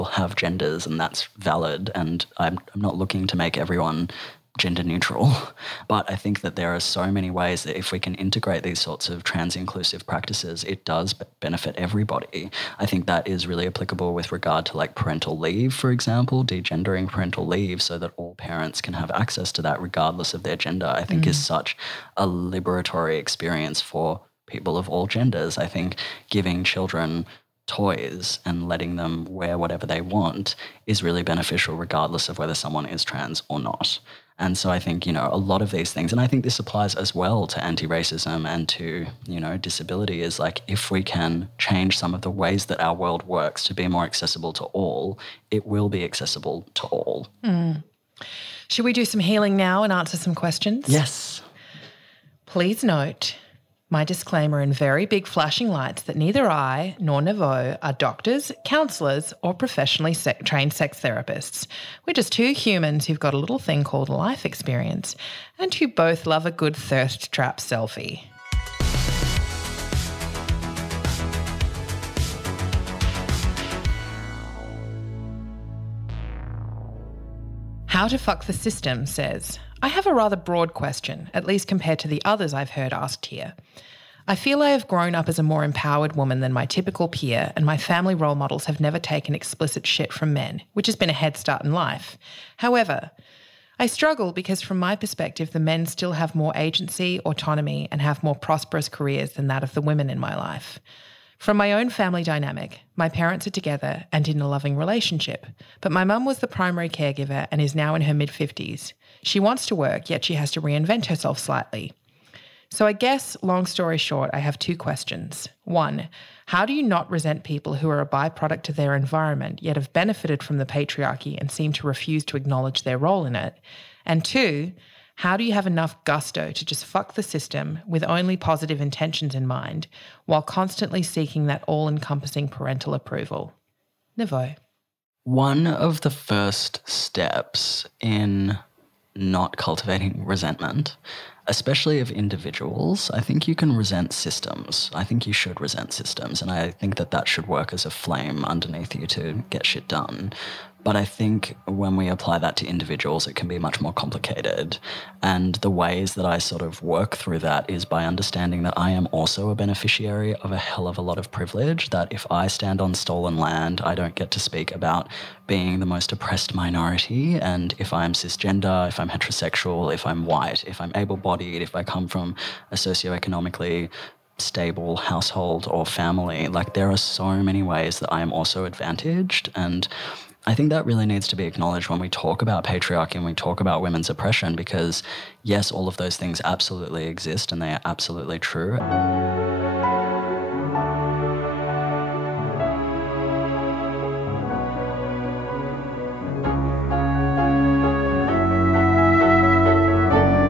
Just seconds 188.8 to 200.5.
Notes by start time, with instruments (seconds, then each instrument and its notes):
Already playing: harp F#2 C#4, grand piano A2 E3 C#4 E4 A4 C#5 E5
188.82 harp F#4
188.86 viola section C#4 F#4, harp A4, violin section A4
188.91 cello section F#2, grand piano F#2 F#5
189.13 grand piano C#4
189.37 grand piano A4
189.61 grand piano C#5
189.83 grand piano F#5 B5
190.07 grand piano C#5
190.30 grand piano F#4
190.53 grand piano C#3
190.58 harp D3
190.63 harp D4
190.67 harp F#4
190.71 cello section D3, viola section D4 F#4, harp A4, violin section A4, grand piano A5
190.76 grand piano D2
190.99 grand piano D4
191.22 grand piano A4
191.45 grand piano D5
191.67 grand piano F#5
191.91 grand piano D5
192.14 grand piano F#4
192.37 grand piano A2
192.42 harp C#3
192.47 harp E4
192.51 harp G#4
192.56 viola section E4 G#4, harp C#5, grand piano E5
192.60 grand piano C#2, cello section C#3, violin section C#5
192.83 grand piano E4
193.07 grand piano C#5
193.30 grand piano E5
193.54 grand piano G#5
193.78 grand piano E5
194.02 grand piano G#4
194.27 grand piano G#2
194.32 harp B2
194.37 harp C#4
194.41 harp B4
194.46 harp C#5, grand piano F#5
194.50 grand piano B1, cello section B2, viola section B3 B4, violin section C#5
194.75 grand piano D4
194.99 grand piano C#5
195.25 grand piano D4
195.47 cello section C#3, grand piano B5
195.73 grand piano D4
195.96 cello section B2, grand piano B4
196.21 grand piano F#2
196.26 harp C#3
196.31 harp F4
196.35 harp G#4
196.40 viola section F4, harp C#5, violin section C#5
196.44 double bass section C#2, grand piano C#2, cello section C#3, timpani C#3, violin section G#4
196.68 grand piano C#5
196.90 french horn section C#4, viola section F4, violin section G#4 C#5, oboe C#5, flute C#5, grand piano F5
197.15 grand piano F#5
197.37 double bass section C#2, cello section C#3, viola section F4, violin section G#4 C#5, grand piano F5
197.60 grand piano C#5
197.83 viola section F4, grand piano G#4, violin section G#4 C#5
198.06 grand piano C#5
198.10 harp F#2
198.15 harp F#4
198.20 harp A3
198.24 viola section F#4, harp C#5
198.28 double bass section F#1, grand piano F#2, cello section F#2, french horn section E4, violin section A4 C#5, oboe E5, flute E5
198.51 grand piano C#5
198.74 viola section F#4, violin section A4 C#5, grand piano F#5
198.97 grand piano G#5
199.20 double bass section F#1, cello section F#2, viola section F#4, violin section A4 C#5, grand piano F#5
199.43 grand piano C#5
199.65 viola section F#4, grand piano A4, violin section A4 C#5
199.88 grand piano C#5
199.93 harp F#2
199.97 harp F#4
200.06 cello section F#2, french horn section D4, harp D5
200.10 double bass section F#1, grand piano F#2, timpani F#2, viola section A4, violin section A4 D5, flute D5, oboe D5
200.33 grand piano D5